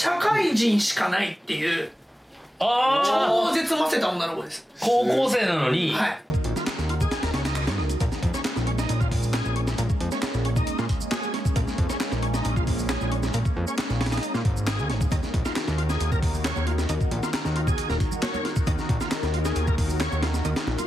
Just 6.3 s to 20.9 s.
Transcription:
Already playing: D#3 D#4 F#4 A#4
6.34 kick, shaker
6.44 A#1, closed hi-hat, muted conga
6.56 F4, snare, high conga, low conga, shaker
6.67 snare, clap, closed hi-hat, shaker
6.79 D#2, snare, shaker
6.89 F4, closed hi-hat
7.01 G#4, kick, muted conga, high conga, shaker
7.11 snare, closed hi-hat, shaker
7.23 D#1 A#4, snare, closed hi-hat, shaker
7.34 C#2 C#4, snare, closed hi-hat, muted conga, high conga
7.45 D#4, snare, closed hi-hat, low conga, shaker
7.56 D#5, clap, closed hi-hat, shaker
7.67 G#2 C#4, snare, closed hi-hat, high conga, low conga, shaker
7.78 C#2 D#4, snare
7.90 closed hi-hat, muted conga, shaker
8.00 A#1 G#3 A#3 C#4, kick, closed hi-hat, shaker
8.12 snare, shaker
8.23 F2, kick, closed hi-hat
8.34 C#4, snare, shaker
8.45 snare, clap, closed hi-hat, shaker
8.56 A#1, snare, shaker
8.67 C#4, closed hi-hat
8.78 D#4, snare, shaker
8.89 A#1, closed hi-hat, shaker
9.00 F4, kick, shaker
9.11 kick, open hi-hat
9.23 shaker
9.34 G#4, snare, clap, closed hi-hat, shaker
9.45 A#1, shaker
9.56 C#4, closed hi-hat
9.67 snare, shaker
9.78 A#1 A#3, closed hi-hat, shaker
9.89 kick, shaker
10.01 F2, closed hi-hat
10.12 C#4, snare, shaker
10.22 snare, clap, closed hi-hat, shaker
10.34 A#1, snare, shaker
10.45 C#4, closed hi-hat
10.56 D#4, kick, shaker
10.67 closed hi-hat, shaker
10.79 A#2 F4, snare, shaker
10.89 kick, closed hi-hat
11.01 shaker
11.12 G#4, snare, clap, closed hi-hat, shaker
11.23 shaker
11.34 C#4, snare, closed hi-hat
11.45 kick, shaker
11.56 A#1 A#3, kick, closed hi-hat, shaker
11.68 snare, shaker
11.78 F2, kick, closed hi-hat
11.90 C#4, snare, shaker
12.00 snare, clap, closed hi-hat, shaker
12.12 A#1, snare, shaker
12.23 C#4, closed hi-hat
12.34 D#4, snare, shaker
12.45 A#1, closed hi-hat, shaker
12.56 F4, kick, shaker
12.67 kick, open hi-hat
12.79 shaker
12.89 G#4, snare, clap, closed hi-hat, shaker
13.01 A#1, shaker
13.12 C#4, closed hi-hat
13.23 snare, shaker
13.34 A#1 A#3, closed hi-hat, shaker
13.45 kick, shaker
13.56 F2
13.67 C#4, shaker
13.78 snare, clap, closed hi-hat, shaker
13.90 A#1, snare, shaker
14.01 C#4, snare, closed hi-hat
14.06 snare, closed hi-hat
14.12 D#4, snare, closed hi-hat, shaker
14.18 snare, closed hi-hat
14.23 closed hi-hat, shaker
14.34 A#2 F4, snare, shaker
14.45 G#1, kick, closed hi-hat
14.57 shaker
14.67 G#4, snare, clap, closed hi-hat, shaker
14.79 D#2, shaker
14.89 G#1 C#4, snare, closed hi-hat
15.01 kick, shaker
15.11 D#2 D#3 D#4 F#4 A#4, kick, closed hi-hat, high conga, shaker
15.23 snare, shaker
15.34 A#1, kick, closed hi-hat, muted conga
15.45 F4, snare, high conga, shaker
15.56 snare, clap, closed hi-hat, shaker
15.67 D#2, snare, shaker
15.78 F4, closed hi-hat
15.89 G#4, snare, muted conga, high conga, shaker
16.00 D#2, closed hi-hat, shaker
16.12 A#4, kick, muted conga, low conga, shaker
16.23 kick, open hi-hat, high conga
16.34 shaker
16.45 C#5, snare, clap, closed hi-hat, shaker
16.56 D#2, high conga, shaker
16.67 F4, closed hi-hat
16.78 snare, muted conga, shaker
16.89 D#2 D#4, closed hi-hat, high conga, shaker
17.01 kick, shaker
17.11 A#1, closed hi-hat, muted conga
17.23 F4, snare, high conga, shaker
17.34 snare, clap, closed hi-hat, shaker
17.45 D#2, snare, shaker
17.56 F4, closed hi-hat
17.67 G#4, kick, high conga, shaker
17.78 closed hi-hat, shaker
17.89 D#1 A#4, snare, shaker
18.00 kick, closed hi-hat, muted conga, high conga
18.11 low conga, shaker
18.23 C#5, snare, clap, closed hi-hat, shaker
18.34 high conga, low conga, shaker
18.45 F4, snare, closed hi-hat
18.56 kick, muted conga, shaker
18.67 D#2 D#4, kick, closed hi-hat, high conga, shaker
18.78 snare, shaker
18.89 A#1, kick, closed hi-hat, muted conga
19.01 F4, snare, high conga, shaker
19.11 snare, clap, closed hi-hat, shaker
19.23 D#2, snare, shaker
19.34 F4, closed hi-hat
19.45 G#4, snare, muted conga, high conga, shaker
19.56 D#2, closed hi-hat, shaker
19.67 A#4, kick, muted conga, low conga, shaker
19.78 kick, open hi-hat, high conga
19.90 shaker
20.00 C#5, snare, clap, closed hi-hat, shaker
20.12 D#2, high conga, shaker
20.23 F4, snare, closed hi-hat
20.34 snare, muted conga, shaker
20.45 D#2 D#4, closed hi-hat, high conga, shaker
20.56 snare, closed hi-hat, shaker
20.67 A#1, snare, muted conga
20.78 F4, closed hi-hat, high conga, low conga, shaker

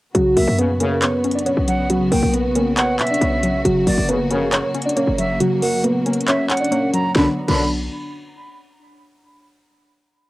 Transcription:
0.15 B1 C#3 F#3 B3 F#4, closed hi-hat
0.36 B1 F#3 A#3 A#4 E5, open hi-hat
0.48 F#2
0.58 F#2 C#3 B3 B4, closed hi-hat
0.80 F#2 C#3 A#3 C#4 A#4, closed hi-hat
1.02 B3 B4 C#5, clap, closed hi-hat
1.24 C#4, closed hi-hat
1.31 D5, closed hi-hat
1.36 D4, closed hi-hat
1.46 B3 C#4 C#5, closed hi-hat
1.57 B1
1.68 F#3 F#5, closed hi-hat
1.90 C#3 F#3 F#4, closed hi-hat
2.12 B1 F#3 A#3 A#4 G5, open hi-hat
2.23 B1
2.34 B3 B4, closed hi-hat
2.55 A#3 C#4 A#4, closed hi-hat
2.77 B3 B4 C#5 F#5, clap, closed hi-hat
2.99 B2 C#4 E5, clap, closed hi-hat
3.07 D5, closed hi-hat
3.11 D4, closed hi-hat
3.21 B1 B3 C#4 C#5, closed hi-hat
3.43 F#3, closed hi-hat
3.65 F#1 C#3 F#3 A#3 F#4, closed hi-hat
3.87 F#1 F#3 A#3 A#4 D5, open hi-hat
3.98 F#1
4.09 A#1 F#2 C#3 A#3 B3 B4, closed hi-hat
4.31 A#1 F#2 C#3 A#3 C#4 A#4, closed hi-hat
4.52 C#4 C#5, clap, closed hi-hat
4.75 C#4, closed hi-hat
4.82 D5, closed hi-hat
4.86 D4, closed hi-hat
4.96 A#3 C#4 C#5, closed hi-hat
5.07 F#1
5.18 F#3 E5, closed hi-hat
5.40 C#3 F#3 F#4, closed hi-hat
5.62 F#3 A#3 A#4 F#5, open hi-hat
5.84 A#3 B3 B4, closed hi-hat
6.06 A#3 C#4 A#4, closed hi-hat
6.13 closed hi-hat
6.21 closed hi-hat
6.28 C#4 C#5 E5, clap, closed hi-hat
6.50 C#4 F#5, clap, closed hi-hat
6.57 D5, closed hi-hat
6.61 D4, closed hi-hat
6.71 A#3 C#4 C#5, closed hi-hat
6.93 F#3 A#5, closed hi-hat
7.15 B1 F#2 D3 F#3 B3 D4 F#4 B5, snare
7.48 B1 F#2 D3 F#3 B3 D4 B5, crash

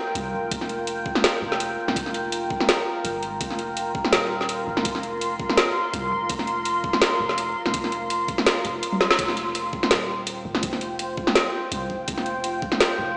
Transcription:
Already playing: F4 A#4 G5
0.15 C2, closed hi-hat
0.33 F1
0.51 F1, kick, closed hi-hat
0.61 snare
0.69 closed hi-hat
0.87 closed hi-hat
1.06 kick
1.15 snare
1.24 snare, closed hi-hat
1.42 F1
1.52 snare
1.60 closed hi-hat
1.88 D#1, snare
1.96 F1, kick, closed hi-hat
2.06 snare
2.14 closed hi-hat
2.32 closed hi-hat
2.50 kick
2.60 snare
2.69 snare, closed hi-hat
3.04 G1, closed hi-hat
3.23 G#1, closed hi-hat
3.41 F1 C6, kick, closed hi-hat
3.50 snare
3.59 closed hi-hat
3.77 closed hi-hat
3.95 kick
4.05 snare
4.13 D#1, snare, closed hi-hat
4.41 snare
4.49 closed hi-hat
4.67 G1
4.77 snare
4.85 F1, kick, closed hi-hat
4.95 snare
5.03 closed hi-hat
5.21 closed hi-hat
5.40 kick
5.50 snare
5.57 snare, closed hi-hat
5.93 C2, closed hi-hat
6.12 F1
6.29 F1, kick, closed hi-hat
6.39 snare
6.47 closed hi-hat
6.65 closed hi-hat
6.84 kick
6.93 snare
7.02 snare, closed hi-hat
7.20 F1
7.29 snare
7.38 closed hi-hat
7.66 D#1, snare
7.74 F1, kick, closed hi-hat
7.84 snare
7.92 closed hi-hat
8.10 closed hi-hat
8.28 kick, closed hi-hat
8.38 snare
8.46 snare, closed hi-hat
8.65 F1, closed hi-hat
8.83 closed hi-hat
8.92 high tom
9.01 snare
9.11 snare
9.19 F1 F4 C5 G5, kick, closed hi-hat
9.28 snare
9.37 closed hi-hat
9.55 closed hi-hat
9.73 kick
9.83 snare
9.91 D#1, snare, closed hi-hat
10.27 closed hi-hat
10.45 G1
10.55 snare
10.63 F1, kick, closed hi-hat
10.73 snare
10.81 closed hi-hat
10.99 closed hi-hat
11.17 kick
11.27 snare
11.35 snare, closed hi-hat
11.72 C2, closed hi-hat
11.90 F1, kick
12.08 F1, kick, closed hi-hat
12.18 snare
12.26 closed hi-hat
12.44 closed hi-hat
12.62 kick
12.72 snare
12.80 snare, closed hi-hat
12.99 F1

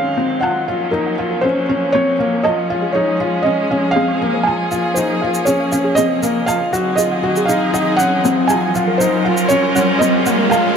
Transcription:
Already playing: D#3 F#3 G#3 C4 C#4 F5
0.17 C4 C6
0.41 F4 F#5, low woodblock
0.67 F3 A#3 C#4 F4 F#5
0.91 D#4 A#4
1.06 F#5
1.18 F4 F#5
1.31 A#4
1.41 C#4 A#4 C5
1.69 C#4 C#6
1.92 C4 C#5
2.19 A#3 F#5
2.43 F4 A#4 D#5, low woodblock
2.57 F#5
2.70 G#3 F4 G#4 F5
2.82 G#4
2.93 D#4 G#4 C#5
3.21 F4 C6
3.42 C#4 D#5
3.71 C#4 F5
3.91 F5
3.96 C4 G#4
4.08 C#6
4.22 A#3
4.33 C5
4.43 F4 G#5, low woodblock
4.71 A#3 F4 F5, riser, shaker
4.94 D#4 C5, shaker
5.22 F4 F5
5.34 shaker
5.45 C#4 G#4 C#5, shaker
5.60 F5
5.72 C#4 F5, shaker
5.84 G#4
5.95 C4 G#4 D#5, shaker
6.23 A#3 F5, shaker
6.46 F4 F5, low woodblock, shaker
6.73 F#3 C4 D#4 F#4 G#4 F#5, shaker
6.96 F4 G#4 D#5, shaker
7.11 F#5
7.23 F#4 F#5
7.36 G#4, shaker
7.45 D#4 G#4 F5, shaker
7.74 D#4 F#5, shaker
7.97 C#4 F#5, shaker
8.25 C4 F#5, shaker
8.47 F4 G#4 G#5, low woodblock, shaker
8.63 F#5
8.74 C#4 F4 A#4 F#5, shaker
8.87 A#4
8.98 D#4 A#4 C5, shaker
9.25 F4 F#5
9.37 shaker
9.48 C#4 C#5, shaker
9.75 C#4 F#5, shaker
9.99 C4 A#4 D#5, shaker
10.13 F#5
10.26 A#3 F#5, shaker
10.38 A#4
10.50 F4 A#4 F5, low woodblock, shaker

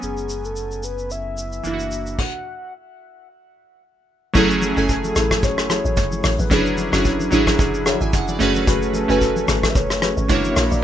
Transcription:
Already playing: F#3 B3 C#4 G#5
0.03 F#1 G#4, shaker
0.17 shaker
0.29 shaker
0.45 A4, shaker
0.56 shaker
0.71 shaker
0.83 B4, shaker
0.98 shaker
1.10 E5, shaker
1.38 shaker
1.52 shaker
1.63 F#1 E3 A#3 D4 E4, shaker
1.74 F#4
1.79 shaker
1.92 shaker
2.06 shaker
2.18 F#5, kick, crash
4.34 F#1 F#3 A3 C#4 E4 G#4 A4 G#5, kick, low conga, shaker
4.50 shaker
4.62 A4, high conga, shaker
4.75 F#1 F#3 A3 C#4 E4 A4 G#5, shaker
4.89 kick, shaker
5.04 high conga, shaker
5.16 A1 E4 G#4 A4, cross-stick, low conga, shaker
5.31 kick, cross-stick, high conga, shaker
5.43 F#1 C#5, kick, shaker
5.58 cross-stick, shaker
5.70 E4 G#4 A4, cross-stick, high conga, shaker
5.85 A1, shaker
5.97 F#1, kick, mid tom, low conga, shaker
6.12 high conga, shaker
6.24 A1 C#5, cross-stick, open hi-hat, low conga, shaker
6.39 A1 B4, high conga, shaker
6.50 F#1 D3 F#3 C#4 D4 E4 F#4 G#4 C#5, kick, hi-hat pedal, low conga, shaker
6.66 shaker
6.78 high conga, shaker
6.92 F#1 F#3 C#4 D4 E4 F#4 G#4 C#5, cross-stick, shaker
7.05 kick, shaker
7.20 high conga, shaker
7.31 G#1 F#3 C#4 D4 E4 F#4 G#4 C#5, low conga, shaker
7.47 kick, cross-stick, high conga, shaker
7.59 F#1, kick, shaker
7.74 shaker
7.86 D4 F#4 G#4 C#5 E5, cross-stick, high conga, shaker
8.01 G#1 G#5, shaker
8.13 F#1 F#5, kick, mid tom, low conga, shaker
8.28 D5, high conga, shaker
8.39 F#1 A3 C#4 F#4 G#4 B4, open hi-hat, low conga, shaker
8.55 high conga, shaker
8.67 F#1 C#4 F#4 G#4 B4, kick, hi-hat pedal, low conga, shaker
8.82 shaker
8.94 A4, high conga, shaker
9.08 F#1 A3 C#4 F#4 B4 G#5, shaker
9.21 kick, shaker
9.36 high conga, shaker
9.48 G#1 C#4 F#4 G#4 B4, cross-stick, low conga, shaker
9.63 kick, cross-stick, high conga, shaker
9.70 E5
9.75 F#1 C#5, kick, shaker
9.90 cross-stick, shaker
10.02 C#4 F#4 G#4 B4, cross-stick, high conga, shaker
10.17 G#1, shaker
10.28 F#1 F#3 G#3 A#3 D4 E4 F#4 C#5, kick, mid tom, low conga, shaker
10.35 A#3
10.44 high conga, shaker
10.56 A#1, cross-stick, open hi-hat, low conga, shaker
10.71 A#1 D5, high conga, shaker

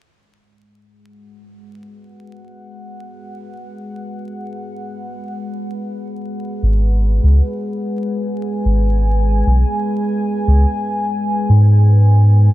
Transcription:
0.13 G#3
0.38 G#4
0.70 F#5
1.00 B4
6.63 G#1
7.23 C#2
7.53 G#5
8.65 G#1
9.46 B1
10.48 C#2
11.49 G#2

